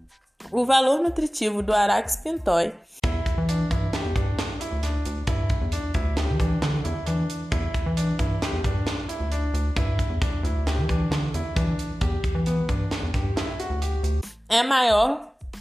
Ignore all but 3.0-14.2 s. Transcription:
<<
  \new Staff \with { instrumentName = "Grand piano" } { \time 5/4 \key e \minor \tempo 4 = 134 e'4 d'8 e'8 g'8 d'4 e'8 d'4 | e'4 d'8 e'8 g'8 d'4 e'8 d'4 | e'4 d'8 e'8 g'8 d'4 e'8 d'4 | e'4 d'8 e'8 g'8 d'4 e'8 d'4 |
g'4 b8 d'4 g'8 e'8 fis'8 g'4 | }
  \new Staff \with { instrumentName = "Analog synth bass" } { \clef bass \time 5/4 \key e \minor e,8 r16 e8. g,8 r16 e,16 g,8 r8. d,8. d,8 | g,8. e,8 r16 d,8. e16 e8 d8 e,16 r16 e8 r8 | e,8 r16 e8. g,8 r16 e,16 g,8 r8. d,8. d,8 | g,8. e,8 r16 d,8. e16 e8 d8 e,16 r16 e8 r8 |
e,8 r16 e8. g,8 r16 e,16 g,8 r8. d,8. d,8 | }
  \new DrumStaff \with { instrumentName = "Drums" } \drummode { \time 5/4 <hh bd>8 <hh bd>8 hh8 <hh bd>8 <hh sn>8 <hh bd>8 <hh sn>8 hh8 <hh sn>8 hh8 | <hh bd>8 <hh bd>8 hh8 <hh bd>8 <hh sn>8 <hh bd>8 <hh sn>8 hh8 hh8 hh8 | <hh bd>8 <hh bd>8 hh8 <hh bd>8 <hh sn>8 <hh bd>8 <hh sn>8 hh8 hh8 hh8 | <hh bd>8 <hh bd>8 <hh bd sn>8 hh8 <hh sn>8 <hh bd>8 <hh sn>8 hh8 <hh bd>8 hh8 |
<hh bd>8 <hh bd>8 hh8 <hh bd>8 <hh sn>8 <hh bd sn>8 <hh sn>8 hh8 hh8 hh8 | }
>>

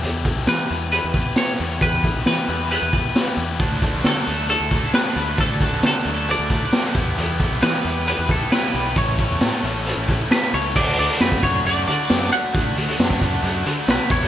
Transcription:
<<
  \new Staff \with { instrumentName = "Clean electric guitar" } { \time 4/4 \key d \major \tempo 4 = 134 r4 b'4 b'4 cis''4 | b'4 b'4 b'4. r8 | r4 a'4 a'4 b'4 | a'4 a'4 d''4. r8 |
r4 b'4 b'8 a'8 b'4 | cis''2. b'8 cis''8 | d''8 d''8 b'8 cis''8 d''8 d''4 fis''8~ | fis''4. r4. b'8 cis''8 | }
  \new Staff \with { instrumentName = "Overdriven electric guitar" } { \time 4/4 \key d \major <e b e' g'>8 <e b e' g'>8 <e b e' g'>8 <e b e' g'>8 <e b e' g'>8 <e b e' g'>8 <e b e' g'>8 <e b e' g'>8 | <e b e' g'>8 <e b e' g'>8 <e b e' g'>8 <e b e' g'>8 <e b e' g'>8 <e b e' g'>8 <e b e' g'>8 <e b e' g'>8 | <fis a d' a'>8 <fis a d' a'>8 <fis a d' a'>8 <fis a d' a'>8 <fis a d' a'>8 <fis a d' a'>8 <fis a d' a'>8 <fis a d' a'>8 | <fis a d' a'>8 <fis a d' a'>8 <fis a d' a'>8 <fis a d' a'>8 <fis a d' a'>8 <fis a d' a'>8 <fis a d' a'>8 <g b e' g'>8 |
<g b e' g'>8 <g b e' g'>8 <g b e' g'>8 <g b e' g'>8 <g b e' g'>8 <g b e' g'>8 <g b e' g'>8 <g b e' g'>8 | <cis' e' a'>8 <cis' e' a'>8 <cis' e' a'>8 <cis' e' a'>8 <cis' e' a'>8 <cis' e' a'>8 <cis' e' a'>8 <cis' e' a'>8 | <a d' fis'>8 <a d' fis'>8 <a d' fis'>8 <a d' fis'>8 <a d' fis'>8 <a d' fis'>8 <a d' fis'>8 <a d' fis'>8 | <a d' fis'>8 <a d' fis'>8 <a d' fis'>8 <a d' fis'>8 <a d' fis'>8 <a d' fis'>8 <a d' fis'>8 <g b e' g'>8 | }
  \new Staff \with { instrumentName = "Overdriven electric guitar" } { \time 4/4 \key d \major r1 | r1 | <a d' fis'>8 <a d' fis'>8 <a d' fis'>8 <a d' fis'>8 <a d' fis'>8 <a d' fis'>8 <a d' fis'>8 <a d' fis'>8 | <a d' fis'>8 <a d' fis'>8 <a d' fis'>8 <a d' fis'>8 <a d' fis'>8 <a d' fis'>8 <a d' fis'>8 <e b e' g'>8 |
<e b e' g'>8 <e b e' g'>8 <e b e' g'>8 <e b e' g'>8 <e b e' g'>8 <e b e' g'>8 <e b e' g'>8 <e b e' g'>8 | <e a cis' a'>8 <e a cis' a'>8 <e a cis' a'>8 <e a cis' a'>8 <e a cis' a'>8 <e a cis' a'>8 <e a cis' a'>8 <e a cis' a'>8 | <fis a d'>8 <fis a d'>8 <fis a d'>8 <fis a d'>8 <fis a d'>8 <fis a d'>8 <fis a d'>8 <fis a d'>8 | <fis a d'>8 <fis a d'>8 <fis a d'>8 <fis a d'>8 <fis a d'>8 <fis a d'>8 <fis a d'>8 <g b e'>8 | }
  \new Staff \with { instrumentName = "Picked electric bass" } { \clef bass \time 4/4 \key d \major e,8. b,,16 e16 r16 e,8. e,8 r8. e,8 | e,8. b,,16 e16 r16 e,8. e,8 r8. e,8 | d,8. a,,16 d16 r16 d,8. d,8 r8. d,8 | d,8. a,,16 d16 r16 d,8. d,8 r8. e,8 |
e,8. b,,16 e16 r16 e,8. e,8 r8. b,,8 | a,,8. e,16 a,16 r16 a,,8. a,,8 r8. cis,8 | d,8 d,16 r16 fis,4 fis,8 d16 r16 fis,8 r8 | d,8 d,16 r16 fis,4 fis,8 d16 r16 b,,16 r16 e,8 | }
  \new DrumStaff \with { instrumentName = "Drums" } \drummode { \time 4/4 hh8 <hh bd>8 <hh sn>8 hh8 hh8 <hh bd>8 <hh sn>8 hh8 | <hh bd>8 <hh bd>8 <hh sn>8 hh8 hh8 <hh bd>8 <hh sn>8 hh8 | <hh bd>8 <hh bd>8 <hh sn>8 hh8 hh8 <hh bd>8 <hh sn>8 hh8 | <hh bd>8 <hh bd>8 <hh sn>8 hh8 hh8 <hh bd>8 <hh sn>8 <hh bd>8 |
hh8 <hh bd>8 <hh sn>8 hh8 hh8 <hh bd>8 <hh sn>8 hh8 | <hh bd>8 <hh bd>8 <hh sn>8 hh8 hh8 <hh bd>8 <hh sn>8 hh8 | <cymc bd>8 hh16 hh16 <hh sn>16 bd16 <hh bd>8 hh8 hh8 <hh sn>8 hh8 | <hh bd>8 hh16 hh16 <hh sn>16 bd16 <hh bd>8 hh8 hh8 <hh sn>8 <hh bd>16 hh16 | }
>>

